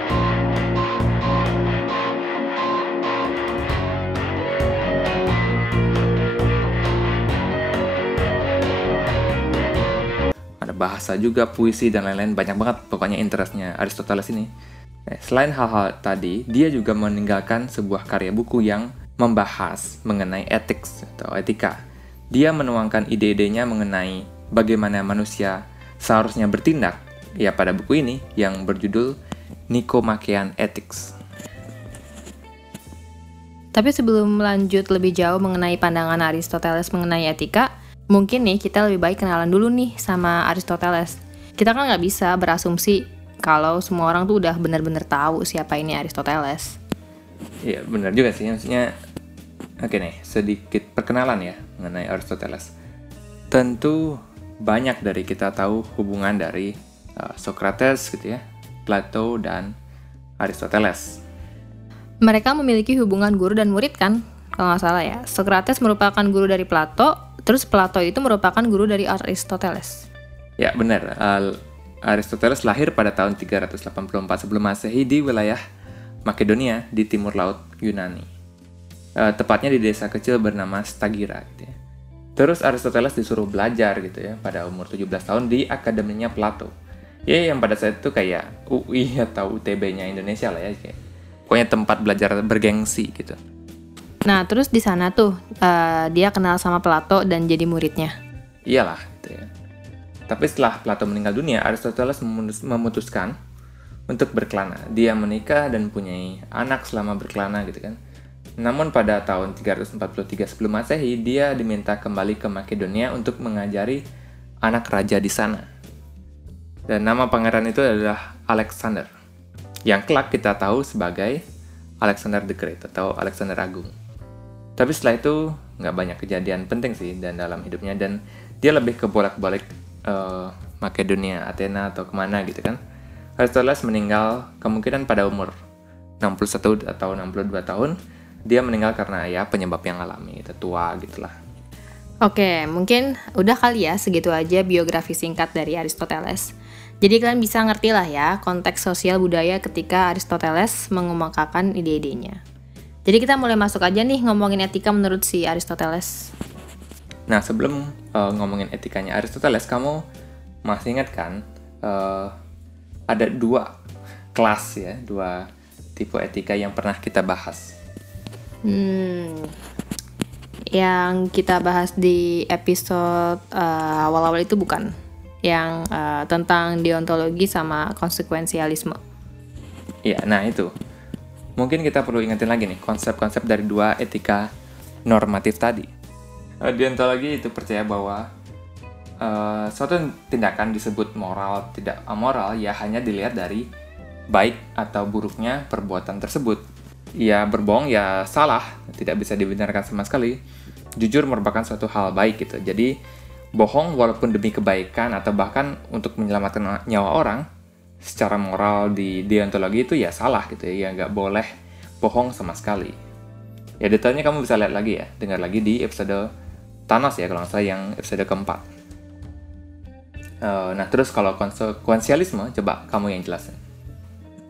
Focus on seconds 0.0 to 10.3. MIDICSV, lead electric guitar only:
0, 0, Header, 1, 2, 480
1, 0, Start_track
1, 0, Tempo, 448430
1, 116, Time_signature, 4, 2, 24, 8
1, 11044, End_track
2, 0, Start_track
2, 0, Title_t, "Lead electric guitar"
2, 0, Program_c, 0, 29
2, 4703, Note_on_c, 0, 73, 91
2, 5160, Note_off_c, 0, 73, 0
2, 5184, Note_on_c, 0, 75, 65
2, 5407, Note_off_c, 0, 75, 0
2, 5419, Note_on_c, 0, 80, 82
2, 5643, Note_on_c, 0, 70, 65
2, 5645, Note_off_c, 0, 80, 0
2, 5898, Note_off_c, 0, 70, 0
2, 5898, Note_on_c, 0, 68, 74
2, 6124, Note_off_c, 0, 68, 0
2, 6135, Note_on_c, 0, 70, 83
2, 7060, Note_off_c, 0, 70, 0
2, 8047, Note_on_c, 0, 75, 84
2, 8277, Note_off_c, 0, 75, 0
2, 8315, Note_on_c, 0, 73, 79
2, 8531, Note_off_c, 0, 73, 0
2, 8569, Note_on_c, 0, 70, 71
2, 8778, Note_off_c, 0, 70, 0
2, 8818, Note_on_c, 0, 75, 77
2, 9022, Note_off_c, 0, 75, 0
2, 9047, Note_on_c, 0, 73, 78
2, 9256, Note_off_c, 0, 73, 0
2, 9267, Note_on_c, 0, 70, 81
2, 9486, Note_off_c, 0, 70, 0
2, 9515, Note_on_c, 0, 75, 82
2, 9730, Note_off_c, 0, 75, 0
2, 9758, Note_on_c, 0, 73, 76
2, 9971, Note_off_c, 0, 73, 0
2, 9987, Note_on_c, 0, 70, 65
2, 10205, Note_off_c, 0, 70, 0
2, 10220, Note_on_c, 0, 75, 79
2, 10440, Note_off_c, 0, 75, 0
2, 10444, Note_on_c, 0, 73, 68
2, 10673, Note_off_c, 0, 73, 0
2, 10695, Note_on_c, 0, 70, 85
2, 10918, Note_off_c, 0, 70, 0
2, 10944, Note_on_c, 0, 70, 83
2, 11044, Note_off_c, 0, 70, 0
2, 11044, End_track
0, 0, End_of_file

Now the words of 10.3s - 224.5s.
ada bahasa juga, puisi dan lain-lain banyak banget pokoknya interestnya Aristoteles ini. Eh, selain hal-hal tadi, dia juga meninggalkan sebuah karya buku yang membahas mengenai etik atau etika. Dia menuangkan ide-idenya mengenai bagaimana manusia seharusnya bertindak ya pada buku ini yang berjudul Nicomachean Ethics. Tapi sebelum lanjut lebih jauh mengenai pandangan Aristoteles mengenai etika, mungkin nih kita lebih baik kenalan dulu nih sama Aristoteles. Kita kan nggak bisa berasumsi kalau semua orang tuh udah bener-bener tahu siapa ini Aristoteles. Iya benar juga sih, maksudnya oke nih sedikit perkenalan ya mengenai Aristoteles. Tentu banyak dari kita tahu hubungan dari uh, Socrates gitu ya, Plato dan Aristoteles. Mereka memiliki hubungan guru dan murid kan? Kalau nggak salah ya. Socrates merupakan guru dari Plato, terus Plato itu merupakan guru dari Aristoteles. Ya benar, uh, Aristoteles lahir pada tahun 384 sebelum masehi di wilayah Makedonia di timur laut Yunani. Uh, tepatnya di desa kecil bernama Stagira. Gitu ya. Terus Aristoteles disuruh belajar gitu ya pada umur 17 tahun di akademinya Plato. Ya yang pada saat itu kayak UI atau UTB-nya Indonesia lah ya kayak pokoknya tempat belajar bergengsi gitu. Nah, terus di sana tuh uh, dia kenal sama Plato dan jadi muridnya. Iyalah, gitu ya. Tapi setelah Plato meninggal dunia, Aristoteles memutuskan untuk berkelana. Dia menikah dan punya anak selama berkelana gitu kan. Namun pada tahun 343 sebelum Masehi, dia diminta kembali ke Makedonia untuk mengajari anak raja di sana. Dan nama pangeran itu adalah Alexander yang kelak kita tahu sebagai Alexander the Great atau Alexander Agung. Tapi setelah itu nggak banyak kejadian penting sih dan dalam hidupnya dan dia lebih ke bolak-balik uh, Makedonia, Athena atau ke mana gitu kan. Aristoteles meninggal kemungkinan pada umur 61 atau 62 tahun. Dia meninggal karena ya penyebab yang alami, itu tua gitulah. Oke, mungkin udah kali ya segitu aja biografi singkat dari Aristoteles. Jadi kalian bisa ngerti lah ya konteks sosial budaya ketika Aristoteles mengemukakan ide-idenya. Jadi kita mulai masuk aja nih ngomongin etika menurut si Aristoteles. Nah sebelum uh, ngomongin etikanya Aristoteles, kamu masih ingat kan uh, ada dua kelas ya, dua tipe etika yang pernah kita bahas. Hmm, yang kita bahas di episode uh, awal-awal itu bukan? yang uh, tentang deontologi sama konsekuensialisme. Iya, nah itu. Mungkin kita perlu ingetin lagi nih konsep-konsep dari dua etika normatif tadi. Uh, deontologi itu percaya bahwa uh, suatu tindakan disebut moral tidak amoral ya hanya dilihat dari baik atau buruknya perbuatan tersebut. Ya berbohong ya salah, tidak bisa dibenarkan sama sekali. Jujur merupakan suatu hal baik gitu. Jadi bohong walaupun demi kebaikan atau bahkan untuk menyelamatkan nyawa orang secara moral di deontologi itu ya salah gitu ya, ya nggak boleh bohong sama sekali. Ya detailnya kamu bisa lihat lagi ya, dengar lagi di episode Thanos ya kalau nggak salah yang episode keempat. Uh, nah terus kalau konsekuensialisme coba kamu yang jelasin.